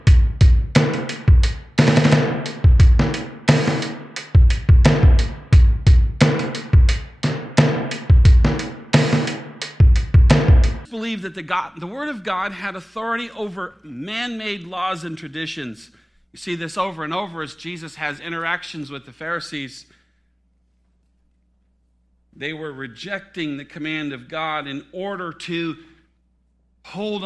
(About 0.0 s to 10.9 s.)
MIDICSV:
0, 0, Header, 1, 2, 480
1, 0, Start_track
1, 0, Tempo, 681818
1, 49, Time_signature, 4, 2, 24, 8
1, 7640, End_track
2, 0, Start_track
2, 0, Title_t, "Drums"
2, 49, Note_on_c, 9, 36, 99
2, 49, Note_on_c, 9, 42, 79
2, 119, Note_off_c, 9, 42, 0
2, 120, Note_off_c, 9, 36, 0
2, 287, Note_on_c, 9, 42, 67
2, 289, Note_on_c, 9, 36, 91
2, 357, Note_off_c, 9, 42, 0
2, 359, Note_off_c, 9, 36, 0
2, 528, Note_on_c, 9, 42, 85
2, 535, Note_on_c, 9, 38, 111
2, 599, Note_off_c, 9, 42, 0
2, 605, Note_off_c, 9, 38, 0
2, 659, Note_on_c, 9, 42, 39
2, 729, Note_off_c, 9, 42, 0
2, 769, Note_on_c, 9, 42, 64
2, 839, Note_off_c, 9, 42, 0
2, 900, Note_on_c, 9, 36, 89
2, 970, Note_off_c, 9, 36, 0
2, 1010, Note_on_c, 9, 42, 82
2, 1080, Note_off_c, 9, 42, 0
2, 1252, Note_on_c, 9, 46, 58
2, 1258, Note_on_c, 9, 38, 74
2, 1315, Note_off_c, 9, 46, 0
2, 1315, Note_on_c, 9, 46, 56
2, 1322, Note_off_c, 9, 38, 0
2, 1322, Note_on_c, 9, 38, 76
2, 1381, Note_off_c, 9, 46, 0
2, 1381, Note_on_c, 9, 46, 56
2, 1387, Note_off_c, 9, 38, 0
2, 1387, Note_on_c, 9, 38, 87
2, 1437, Note_off_c, 9, 46, 0
2, 1437, Note_on_c, 9, 46, 59
2, 1443, Note_off_c, 9, 38, 0
2, 1443, Note_on_c, 9, 38, 77
2, 1489, Note_on_c, 9, 42, 86
2, 1495, Note_off_c, 9, 38, 0
2, 1495, Note_on_c, 9, 38, 108
2, 1507, Note_off_c, 9, 46, 0
2, 1559, Note_off_c, 9, 42, 0
2, 1566, Note_off_c, 9, 38, 0
2, 1730, Note_on_c, 9, 42, 64
2, 1800, Note_off_c, 9, 42, 0
2, 1860, Note_on_c, 9, 36, 83
2, 1930, Note_off_c, 9, 36, 0
2, 1969, Note_on_c, 9, 36, 102
2, 1969, Note_on_c, 9, 42, 78
2, 2039, Note_off_c, 9, 36, 0
2, 2040, Note_off_c, 9, 42, 0
2, 2107, Note_on_c, 9, 38, 51
2, 2178, Note_off_c, 9, 38, 0
2, 2210, Note_on_c, 9, 42, 63
2, 2280, Note_off_c, 9, 42, 0
2, 2448, Note_on_c, 9, 46, 80
2, 2455, Note_on_c, 9, 38, 113
2, 2519, Note_off_c, 9, 46, 0
2, 2525, Note_off_c, 9, 38, 0
2, 2587, Note_on_c, 9, 38, 51
2, 2658, Note_off_c, 9, 38, 0
2, 2690, Note_on_c, 9, 42, 68
2, 2761, Note_off_c, 9, 42, 0
2, 2931, Note_on_c, 9, 42, 82
2, 3001, Note_off_c, 9, 42, 0
2, 3060, Note_on_c, 9, 36, 85
2, 3131, Note_off_c, 9, 36, 0
2, 3170, Note_on_c, 9, 42, 62
2, 3240, Note_off_c, 9, 42, 0
2, 3301, Note_on_c, 9, 36, 87
2, 3371, Note_off_c, 9, 36, 0
2, 3412, Note_on_c, 9, 42, 84
2, 3418, Note_on_c, 9, 38, 111
2, 3482, Note_off_c, 9, 42, 0
2, 3489, Note_off_c, 9, 38, 0
2, 3541, Note_on_c, 9, 36, 94
2, 3611, Note_off_c, 9, 36, 0
2, 3653, Note_on_c, 9, 42, 70
2, 3723, Note_off_c, 9, 42, 0
2, 3890, Note_on_c, 9, 36, 106
2, 3891, Note_on_c, 9, 42, 85
2, 3960, Note_off_c, 9, 36, 0
2, 3961, Note_off_c, 9, 42, 0
2, 4130, Note_on_c, 9, 36, 92
2, 4130, Note_on_c, 9, 42, 65
2, 4200, Note_off_c, 9, 36, 0
2, 4200, Note_off_c, 9, 42, 0
2, 4369, Note_on_c, 9, 42, 88
2, 4375, Note_on_c, 9, 38, 118
2, 4439, Note_off_c, 9, 42, 0
2, 4445, Note_off_c, 9, 38, 0
2, 4500, Note_on_c, 9, 42, 41
2, 4571, Note_off_c, 9, 42, 0
2, 4609, Note_on_c, 9, 42, 64
2, 4679, Note_off_c, 9, 42, 0
2, 4740, Note_on_c, 9, 36, 85
2, 4810, Note_off_c, 9, 36, 0
2, 4849, Note_on_c, 9, 42, 86
2, 4919, Note_off_c, 9, 42, 0
2, 5091, Note_on_c, 9, 42, 61
2, 5097, Note_on_c, 9, 38, 36
2, 5161, Note_off_c, 9, 42, 0
2, 5167, Note_off_c, 9, 38, 0
2, 5331, Note_on_c, 9, 42, 81
2, 5338, Note_on_c, 9, 38, 115
2, 5402, Note_off_c, 9, 42, 0
2, 5408, Note_off_c, 9, 38, 0
2, 5570, Note_on_c, 9, 42, 66
2, 5641, Note_off_c, 9, 42, 0
2, 5700, Note_on_c, 9, 36, 81
2, 5770, Note_off_c, 9, 36, 0
2, 5809, Note_on_c, 9, 36, 103
2, 5809, Note_on_c, 9, 42, 78
2, 5880, Note_off_c, 9, 36, 0
2, 5880, Note_off_c, 9, 42, 0
2, 5946, Note_on_c, 9, 38, 50
2, 6016, Note_off_c, 9, 38, 0
2, 6049, Note_on_c, 9, 42, 69
2, 6120, Note_off_c, 9, 42, 0
2, 6288, Note_on_c, 9, 46, 80
2, 6294, Note_on_c, 9, 38, 111
2, 6358, Note_off_c, 9, 46, 0
2, 6365, Note_off_c, 9, 38, 0
2, 6425, Note_on_c, 9, 38, 50
2, 6496, Note_off_c, 9, 38, 0
2, 6528, Note_on_c, 9, 42, 69
2, 6599, Note_off_c, 9, 42, 0
2, 6769, Note_on_c, 9, 42, 84
2, 6840, Note_off_c, 9, 42, 0
2, 6900, Note_on_c, 9, 36, 87
2, 6970, Note_off_c, 9, 36, 0
2, 7009, Note_on_c, 9, 42, 59
2, 7080, Note_off_c, 9, 42, 0
2, 7140, Note_on_c, 9, 36, 88
2, 7210, Note_off_c, 9, 36, 0
2, 7249, Note_on_c, 9, 42, 89
2, 7255, Note_on_c, 9, 38, 115
2, 7319, Note_off_c, 9, 42, 0
2, 7326, Note_off_c, 9, 38, 0
2, 7381, Note_on_c, 9, 36, 97
2, 7451, Note_off_c, 9, 36, 0
2, 7488, Note_on_c, 9, 42, 65
2, 7558, Note_off_c, 9, 42, 0
2, 7640, End_track
0, 0, End_of_file